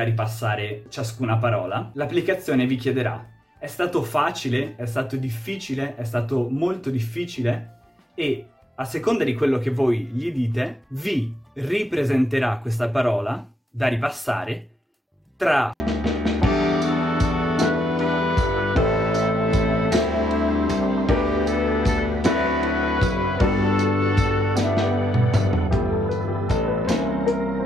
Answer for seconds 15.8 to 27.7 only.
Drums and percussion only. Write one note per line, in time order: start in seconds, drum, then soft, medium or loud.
15.87 snare medium
16.06 snare medium
16.25 snare medium
16.43 kick loud
16.43 crash medium
16.82 ride soft
16.82 tambourine medium
17.20 kick medium
17.20 ride soft
17.20 tambourine medium
17.59 snare loud
17.59 ride medium
17.59 tambourine medium
17.99 ride soft
18.37 kick medium
18.37 ride soft
18.37 tambourine medium
18.76 kick medium
18.76 ride medium
19.14 ride soft
19.14 tambourine soft
19.53 kick medium
19.53 ride soft
19.53 tambourine medium
19.92 snare loud
19.92 ride medium
19.92 tambourine medium
20.31 ride soft
20.69 ride soft
20.69 tambourine medium
21.09 kick medium
21.09 ride medium
21.47 ride soft
21.47 tambourine medium
21.85 kick medium
21.85 ride soft
21.85 tambourine medium
22.24 snare loud
22.24 ride medium
22.24 tambourine medium
22.63 ride soft
23.01 kick medium
23.01 ride soft
23.01 tambourine medium
23.40 kick loud
23.40 ride medium
23.79 ride soft
23.79 tambourine medium
24.17 kick medium
24.17 ride soft
24.17 tambourine medium
24.57 snare medium
24.57 tambourine medium
24.77 snare medium
25.14 mid tom medium
25.34 mid tom loud
25.34 tambourine medium
25.53 floor tom medium
25.73 kick medium
25.73 closed hi-hat medium
26.11 closed hi-hat soft
26.11 tambourine soft
26.50 kick medium
26.50 closed hi-hat soft
26.50 tambourine medium
26.89 snare medium
26.89 closed hi-hat medium
26.89 tambourine medium
27.28 closed hi-hat soft